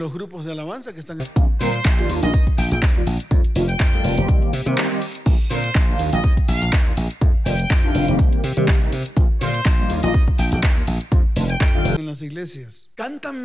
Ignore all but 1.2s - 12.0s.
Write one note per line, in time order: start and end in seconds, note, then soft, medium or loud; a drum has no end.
1.25 closed hi-hat medium
1.36 1.46 A#1 loud
1.36 1.43 D3 medium
1.36 1.43 G3 medium
1.36 1.43 A#3 medium
1.36 1.43 C4 medium
1.36 1.44 F4 loud
1.36 kick loud
1.36 closed hi-hat medium
1.60 1.79 A#2 loud
1.60 1.68 D3 medium
1.60 1.68 G3 medium
1.60 1.68 A#3 medium
1.60 1.68 C4 medium
1.60 1.68 A#4 loud
1.60 2.09 C5 loud
1.60 open hi-hat loud
1.74 closed hi-hat medium
1.85 2.03 A#1 loud
1.85 kick loud
1.85 clap loud
1.85 closed hi-hat medium
1.98 2.19 D#3 medium
1.98 2.19 G3 medium
1.98 2.19 A#3 medium
1.98 2.19 D4 medium
1.98 2.19 F4 loud
1.98 closed hi-hat soft
2.09 2.19 D#2 medium
2.09 open hi-hat medium
2.22 2.30 A#1 loud
2.22 2.28 D#3 loud
2.22 2.29 G3 medium
2.22 2.29 A#3 medium
2.22 2.29 D4 medium
2.22 2.29 F4 loud
2.22 2.43 D#5 loud
2.22 closed hi-hat medium
2.34 2.43 D#2 loud
2.34 kick loud
2.34 closed hi-hat medium
2.47 muted slap bass stroke soft
2.47 kick medium
2.47 closed hi-hat soft
2.58 2.67 A#1 medium
2.58 2.66 G5 medium
2.58 open hi-hat loud
2.71 2.79 A#1 medium
2.71 2.78 G5 medium
2.71 closed hi-hat medium
2.82 3.00 D#2 medium
2.82 kick loud
2.82 clap loud
2.82 closed hi-hat medium
2.95 3.02 D#3 medium
2.95 3.02 G3 medium
2.95 3.02 A#3 medium
2.95 3.02 D4 medium
2.95 3.02 F4 medium
2.95 closed hi-hat soft
3.07 3.16 A#1 medium
3.07 open hi-hat medium
3.20 closed hi-hat medium
3.31 3.41 F2 loud
3.31 3.38 D#3 medium
3.31 3.38 G3 medium
3.31 3.38 A3 medium
3.31 3.39 D4 medium
3.31 3.39 F4 medium
3.31 kick loud
3.31 closed hi-hat medium
3.44 muted slap bass stroke soft
3.44 closed hi-hat soft
3.55 3.74 F1 loud
3.55 3.63 D#3 medium
3.55 3.63 G3 medium
3.55 3.63 A3 medium
3.55 3.63 D4 medium
3.55 3.63 F4 loud
3.55 open hi-hat loud
3.69 4.34 G5 loud
3.69 closed hi-hat medium
3.80 3.98 F2 loud
3.80 kick loud
3.80 clap loud
3.80 closed hi-hat medium
3.93 4.14 D#3 loud
3.93 4.14 G3 medium
3.93 4.14 A3 medium
3.93 4.14 D4 medium
3.93 4.15 F4 loud
3.93 closed hi-hat soft
4.04 4.14 F1 medium
4.04 open hi-hat medium
4.17 4.25 F1 loud
4.17 4.50 D#3 loud
4.17 4.50 G3 medium
4.17 4.50 A#3 medium
4.17 4.51 C4 loud
4.17 4.51 G4 loud
4.17 closed hi-hat medium
4.28 4.38 C2 loud
4.28 kick loud
4.28 closed hi-hat medium
4.42 closed hi-hat soft
4.53 4.63 C3 medium
4.53 open hi-hat loud
4.66 4.74 C3 loud
4.66 4.87 D#3 loud
4.66 4.87 G3 medium
4.66 4.88 A#3 medium
4.66 4.88 C4 medium
4.66 4.88 G4 loud
4.66 closed hi-hat medium
4.78 clap loud
4.78 closed hi-hat medium
4.90 5.00 D#3 medium
4.90 5.00 G3 medium
4.90 5.01 A#3 medium
4.90 5.01 C4 medium
4.90 5.01 G4 medium
4.90 closed hi-hat soft
5.02 open hi-hat medium
5.15 closed hi-hat medium
5.26 5.36 A#1 loud
5.26 5.33 D3 medium
5.26 5.33 G3 medium
5.26 5.33 A#3 medium
5.26 5.34 C4 medium
5.26 5.34 F4 loud
5.26 kick loud
5.26 closed hi-hat medium
5.26 crash loud
5.50 5.69 A#2 loud
5.50 5.58 D3 medium
5.50 5.58 G3 medium
5.50 5.58 A#3 medium
5.50 5.58 C4 medium
5.50 5.58 A#4 loud
5.50 6.00 C5 medium
5.50 open hi-hat loud
5.64 closed hi-hat medium
5.75 5.93 A#1 loud
5.75 kick loud
5.75 clap loud
5.75 closed hi-hat medium
5.88 6.09 D#3 medium
5.88 6.10 G3 medium
5.88 6.10 A#3 medium
5.88 6.10 D4 medium
5.88 6.10 F4 loud
5.99 6.09 D#2 medium
5.99 open hi-hat medium
6.12 6.21 A#1 loud
6.12 6.19 D#3 loud
6.12 6.19 G3 medium
6.12 6.19 A#3 medium
6.12 6.19 D4 medium
6.12 6.19 F4 loud
6.12 6.33 D#5 loud
6.12 closed hi-hat medium
6.24 6.33 D#2 medium
6.24 kick loud
6.24 closed hi-hat medium
6.37 muted slap bass stroke soft
6.37 kick medium
6.37 closed hi-hat soft
6.48 6.58 A#1 loud
6.48 6.70 F5 medium
6.48 open hi-hat loud
6.62 6.70 A#1 medium
6.62 closed hi-hat medium
6.73 6.91 D#2 medium
6.73 kick loud
6.73 clap loud
6.73 closed hi-hat medium
6.86 6.92 D#3 medium
6.86 6.92 G3 medium
6.86 6.92 A#3 medium
6.86 6.92 D4 medium
6.86 6.92 F4 medium
6.97 7.07 A#1 medium
6.97 open hi-hat loud
7.11 closed hi-hat medium
7.21 7.31 F2 medium
7.21 7.29 D#3 medium
7.21 7.29 G3 medium
7.21 7.29 A3 medium
7.21 7.29 D4 medium
7.21 7.29 F4 medium
7.21 kick loud
7.21 closed hi-hat medium
7.35 muted slap bass stroke soft
7.45 7.64 F1 loud
7.45 7.53 D#3 medium
7.45 7.53 G3 medium
7.45 7.53 A3 medium
7.45 7.53 D4 medium
7.45 7.53 F4 loud
7.45 8.15 G5 loud
7.45 open hi-hat loud
7.59 closed hi-hat medium
7.70 7.88 F2 loud
7.70 kick loud
7.70 clap loud
7.70 closed hi-hat medium
7.83 8.04 D#3 loud
7.83 8.05 G3 loud
7.83 8.05 A3 loud
7.83 8.05 D4 loud
7.83 8.05 F4 loud
7.95 8.04 F1 medium
7.95 open hi-hat loud
8.07 8.16 F1 loud
8.07 8.40 D#3 loud
8.07 8.40 G3 loud
8.07 8.41 A#3 loud
8.07 8.41 C4 medium
8.07 8.41 G4 loud
8.07 closed hi-hat medium
8.19 8.29 C2 medium
8.19 kick loud
8.19 closed hi-hat medium
8.32 muted slap bass stroke soft
8.32 closed hi-hat soft
8.44 8.53 C3 medium
8.44 open hi-hat loud
8.56 8.65 C3 medium
8.56 8.78 D#3 medium
8.56 8.78 G3 medium
8.56 8.78 A#3 medium
8.56 8.78 C4 medium
8.56 8.78 G4 loud
8.56 closed hi-hat medium
8.68 8.86 C2 medium
8.68 kick loud
8.68 clap loud
8.68 closed hi-hat medium
8.81 8.91 D#3 medium
8.81 8.91 G3 medium
8.81 8.91 A#3 medium
8.81 8.91 C4 medium
8.81 8.91 G4 medium
8.92 9.02 C3 medium
8.92 open hi-hat medium
9.06 closed hi-hat medium
9.16 9.26 A#1 loud
9.16 9.24 D3 medium
9.16 9.24 G3 medium
9.16 9.24 A#3 medium
9.16 9.24 C4 medium
9.16 9.24 F4 loud
9.16 kick loud
9.16 closed hi-hat medium
9.40 9.59 A#2 loud
9.40 9.48 D3 medium
9.40 9.48 G3 medium
9.40 9.48 A#3 medium
9.40 9.48 C4 medium
9.40 9.48 A#4 loud
9.40 9.90 C5 loud
9.40 open hi-hat loud
9.54 closed hi-hat medium
9.65 9.84 A#1 loud
9.65 kick loud
9.65 clap loud
9.65 closed hi-hat medium
9.78 10.00 D#3 medium
9.78 10.00 G3 medium
9.78 10.00 A#3 medium
9.78 10.00 D4 medium
9.78 10.00 F4 loud
9.90 9.99 D#2 medium
9.90 open hi-hat medium
10.03 10.11 A#1 loud
10.03 10.09 D#3 medium
10.03 10.09 G3 medium
10.03 10.09 A#3 medium
10.03 10.09 D4 medium
10.03 10.09 F4 loud
10.03 10.24 D#5 loud
10.03 closed hi-hat medium
10.14 10.24 D#2 medium
10.14 kick loud
10.14 closed hi-hat medium
10.28 muted slap bass stroke soft
10.28 kick medium
10.28 closed hi-hat soft
10.38 10.48 A#1 medium
10.38 10.47 G5 medium
10.38 open hi-hat loud
10.52 10.60 A#1 medium
10.52 10.59 G5 medium
10.52 closed hi-hat medium
10.63 10.81 D#2 medium
10.63 kick loud
10.63 clap loud
10.63 closed hi-hat medium
10.76 10.82 D#3 medium
10.76 10.82 G3 medium
10.76 10.82 A#3 medium
10.76 10.82 D4 medium
10.76 10.83 F4 medium
10.87 10.97 A#1 medium
10.87 open hi-hat loud
11.01 closed hi-hat medium
11.11 11.21 F2 loud
11.11 11.19 D#3 medium
11.11 11.19 G3 medium
11.11 11.19 A3 medium
11.11 11.19 D4 medium
11.11 11.19 F4 medium
11.11 kick loud
11.11 closed hi-hat medium
11.25 muted slap bass stroke soft
11.36 11.54 F1 loud
11.36 11.43 D#3 medium
11.36 11.43 G3 medium
11.36 11.43 A3 medium
11.36 11.43 D4 medium
11.36 11.44 F4 loud
11.36 open hi-hat loud
11.50 11.97 G5 loud
11.50 closed hi-hat medium
11.60 11.79 F2 medium
11.60 kick loud
11.60 clap loud
11.60 closed hi-hat medium
11.73 11.95 D#3 loud
11.73 11.95 G3 medium
11.73 11.95 A3 medium
11.73 11.95 D4 loud
11.73 11.95 F4 loud
11.85 11.94 F1 medium
11.85 open hi-hat loud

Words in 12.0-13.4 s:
en las iglesias. Cantan